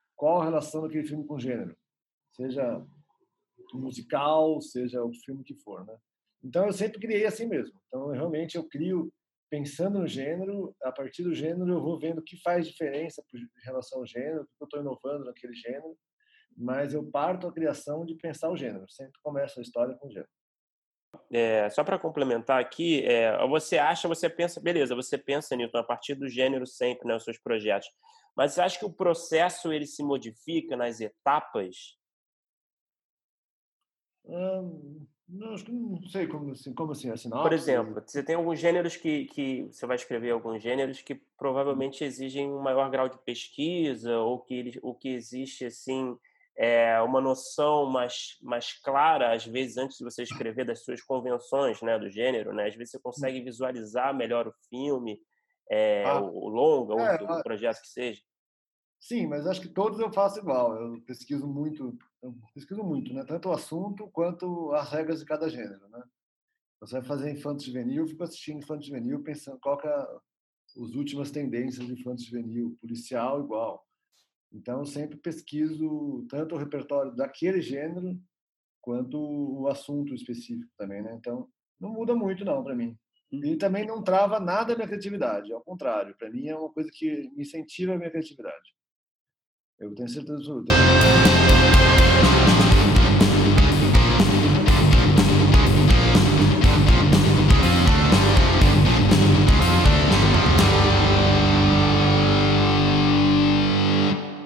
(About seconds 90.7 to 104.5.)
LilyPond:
<<
  \new Staff \with { instrumentName = "Lead electric guitar" } { \time 4/4 \key f \lydian \tempo 4 = 122 c''2. r4 | r1 | r1 | r1 |
r1 | r1 | r1 | }
  \new Staff \with { instrumentName = "Distorted electric guitar" } { \clef bass \time 4/4 \key f \lydian <f, c f a c'>4 <f, c f a c'>4. <f, c f a c'>4 r8 | r1 | r1 | r1 |
r1 | r1 | r1 | }
  \new Staff \with { instrumentName = "Distorted electric guitar" } { \clef bass \time 4/4 \key f \lydian <f, c f>8 <f, c f>8 <f, c f>8 <f, c f>8 <f, c f>8 <f, c f>8 <f, c f>8 <f, c f>8 | <g, d>16 <g, d>16 <bes, f>16 <g, d>16 <g, d>16 <g, d>16 <g, d>16 <cis aes>16 <g, d>16 <g, d>16 <bes, f bes>8 <g, d>16 <g, d>16 <g, d>16 r16 | <g, d>16 <g, d>16 <bes, f>16 <g, d>16 <g, d>16 <g, d>16 <g, d>16 <cis aes>16 <g, d>16 <g, d>16 <bes, f bes>8 <g, d>16 <g, d>16 <g, d>16 r16 | <g, d>16 <g, d>16 <bes, f>16 <g, d>16 <g, d>16 <g, d>16 <g, d>16 <cis aes>16 <f c' f'>8 <d a d'>8 <g, d g>8 <f, c f>8 |
<g, d>16 <g, d>16 <bes, f>16 <g, d>16 <g, d>16 <g, d>16 <g, d>16 <cis aes>16 <f c' f'>8 <d a d'>8 <g, d g>8 <f, c f>8 | <g, d g>1~ | <g, d g>1 | }
  \new Staff \with { instrumentName = "Distorted electric guitar" } { \clef bass \time 4/4 \key f \lydian <f, c f>8 <f, c f>8 <f, c f>8 <f, c f>8 <f, c f>8 <f, c f>8 <f, c f>8 <f, c f>8 | <g, d>16 <g, d>16 <bes, f>16 <g, d>16 <g, d>16 <g, d>16 <g, d>16 <cis aes>16 <g, d>16 <g, d>16 <bes, f bes>8 <g, d>16 <g, d>16 <g, d>16 r16 | <g, d>16 <g, d>16 <bes, f>16 <g, d>16 <g, d>16 <g, d>16 <g, d>16 <cis aes>16 <g, d>16 <g, d>16 <bes, f bes>8 <g, d>16 <g, d>16 <g, d>16 r16 | <g, d>16 <g, d>16 <bes, f>16 <g, d>16 <g, d>16 <g, d>16 <g, d>16 <cis aes>16 <f c' f'>8 <d a d'>8 <g, d g>8 <f, c f>8 |
<g, d>16 <g, d>16 <bes, f>16 <g, d>16 <g, d>16 <g, d>16 <g, d>16 <cis aes>16 <f c' f'>8 <d a d'>8 <g, d g>8 <f, c f>8 | <g, d g>1~ | <g, d g>1 | }
  \new Staff \with { instrumentName = "Picked electric bass" } { \clef bass \time 4/4 \key f \lydian f,,8 a,,8 f,,8 f,,8 f,,8 f,,8 c,8 a,,8 | g,,16 g,,16 bes,,16 g,,16 g,,16 g,,16 g,,16 cis,16 g,,16 g,,16 bes,,8 g,,16 g,,16 g,,16 r16 | g,,16 g,,16 bes,,16 g,,16 g,,16 g,,16 g,,16 cis,16 g,,16 g,,16 bes,,8 g,,16 g,,16 g,,16 r16 | g,,16 g,,16 bes,,16 g,,16 g,,16 g,,16 g,,16 cis,16 f,8 d,8 g,,8 f,,8 |
g,,16 g,,16 bes,,16 g,,16 g,,16 g,,16 g,,16 cis,16 f,8 d,8 g,,8 f,,8 | g,,1~ | g,,1 | }
  \new DrumStaff \with { instrumentName = "Drums" } \drummode { \time 4/4 r8 cymr8 <cymr sn>8 <bd cymr>8 <bd cymr>8 <bd cymr>8 sn8 sn16 sn16 | <hho bd>8 bd8 <hho sn>8. bd16 hho8 bd8 <hho sn>4 | <hho bd>8 bd8 <hho sn>8. bd16 hho8 bd8 <hho sn>8 sn8 | <hho bd>8 bd8 <hho sn>8. bd16 hho8 bd8 <hho sn>8 bd8 |
<hho bd>4 <hho sn>8. bd16 hho8 bd8 sn16 tommh16 toml16 tomfh16 | <rb sn>4 r4 r4 r4 | r4 r4 r4 r4 | }
>>